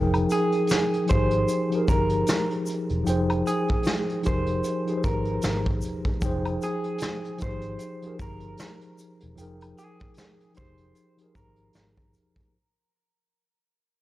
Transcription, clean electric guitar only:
0.32 1.06 G#4 medium
1.09 1.84 C5 medium
1.89 2.48 A#4 medium
3.47 4.21 G#4 medium
4.26 5.00 C5 medium
5.05 5.64 A#4 medium
6.63 7.37 G#4 medium
7.43 8.16 C5 medium
8.22 8.80 A#4 medium
9.79 10.53 G#4 medium
10.57 11.32 C5 medium
11.36 11.95 A#4 medium

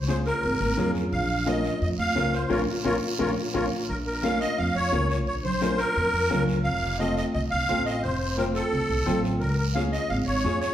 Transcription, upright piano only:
0.08 0.32 C#4 medium
0.08 0.33 F4 medium
0.08 0.33 G#4 medium
0.77 1.02 C#4 medium
0.77 1.02 F4 medium
0.77 1.02 G#4 medium
1.46 1.71 C#4 medium
1.46 1.71 F4 medium
1.46 1.71 A#4 medium
2.15 2.40 C#4 medium
2.15 2.40 F4 medium
2.15 2.40 A#4 medium
2.50 2.61 C#4 medium
2.50 2.61 F4 medium
2.50 2.61 A#4 medium
2.85 2.96 C#4 medium
2.85 2.96 F4 medium
2.85 2.96 A#4 medium
3.19 3.30 C#4 medium
3.19 3.30 F4 medium
3.19 3.30 A#4 loud
3.54 3.65 C#4 medium
3.54 3.65 F4 medium
3.54 3.65 A#4 medium
4.23 4.47 C#4 medium
4.23 4.48 F4 medium
4.23 4.48 A#4 medium
4.92 5.16 C#4 medium
4.92 5.17 F4 medium
4.92 5.17 A#4 medium
5.61 5.86 C#4 medium
5.61 5.86 F4 medium
5.61 5.86 A#4 medium
6.30 6.55 C#4 medium
6.30 6.55 F4 medium
6.30 6.55 A#4 medium
6.99 7.24 C4 medium
6.99 7.24 F4 medium
6.99 7.24 A4 medium
7.69 7.93 C4 medium
7.69 7.93 F4 medium
7.69 7.93 A4 medium
8.38 8.62 C4 medium
8.38 8.62 F4 medium
8.38 8.62 C5 medium
9.06 9.31 C4 medium
9.06 9.31 F4 medium
9.06 9.31 A4 medium
9.75 10.00 C#4 medium
9.75 10.00 F4 medium
9.75 10.00 G#4 medium
10.45 10.69 C#4 medium
10.45 10.69 F4 medium
10.45 10.69 G#4 medium

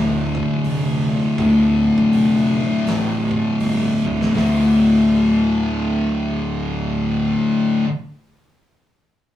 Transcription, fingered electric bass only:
0.00 0.38 D1 loud
0.65 1.12 F1 medium
1.38 1.86 D1 loud
2.13 2.61 F1 medium
2.86 3.34 A1 loud
3.60 3.89 G1 medium
4.05 4.24 D1 medium
4.34 7.32 D1 loud

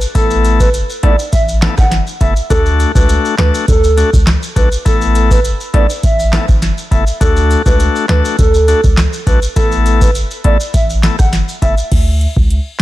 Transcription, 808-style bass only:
0.15 0.61 A1 loud
0.60 0.83 G1 loud
1.03 1.15 A1 medium
1.33 1.68 A1 loud
1.78 2.01 G1 medium
2.21 2.33 F#1 loud
2.50 2.85 D2 loud
2.95 3.18 C#2 medium
3.39 3.51 D2 loud
3.68 4.03 D2 loud
4.13 4.36 C#2 medium
4.56 4.68 B1 loud
4.86 5.32 A1 loud
5.31 5.54 G1 medium
5.74 5.86 A1 medium
6.03 6.38 A1 loud
6.49 6.71 G1 medium
6.91 7.04 F#1 loud
7.21 7.56 D2 loud
7.66 7.89 C#2 medium
8.09 8.21 D2 loud
8.39 8.74 D2 loud
8.84 9.07 C#2 loud
9.27 9.39 B1 loud
9.56 10.03 A1 loud
10.01 10.24 G1 medium
10.45 10.57 A1 medium
10.74 11.09 A1 loud
11.19 11.42 G1 medium
11.62 11.74 F#1 loud
11.92 12.27 D2 loud
12.37 12.59 C#2 loud

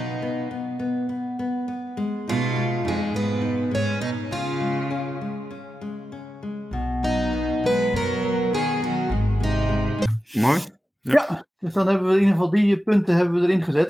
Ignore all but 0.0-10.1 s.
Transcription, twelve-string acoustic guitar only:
0.00 0.48 D#4 medium
2.29 2.88 F4 loud
2.88 3.16 G#3 medium
3.16 3.69 B3 medium
3.75 4.01 C#4 medium
4.02 4.09 D#4 medium
4.32 5.17 F4 medium
7.04 7.66 D#4 medium
7.66 7.95 B4 medium
7.96 8.54 A#4 loud
8.54 8.80 G#4 medium
8.84 9.10 F#4 medium
9.44 10.02 D#4 medium
10.02 10.06 C5 loud

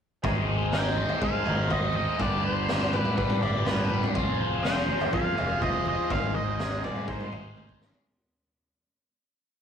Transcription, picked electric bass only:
0.24 1.02 G#1 medium
1.22 1.42 G#2 medium
1.47 2.05 G#1 medium
2.20 2.98 G1 medium
3.18 3.37 G2 medium
3.42 4.00 G1 medium
4.15 4.93 F1 medium
5.13 5.33 F2 loud
5.39 5.96 F1 medium
6.11 6.88 G#1 loud
7.08 7.27 G#2 loud
7.33 7.91 G#1 medium

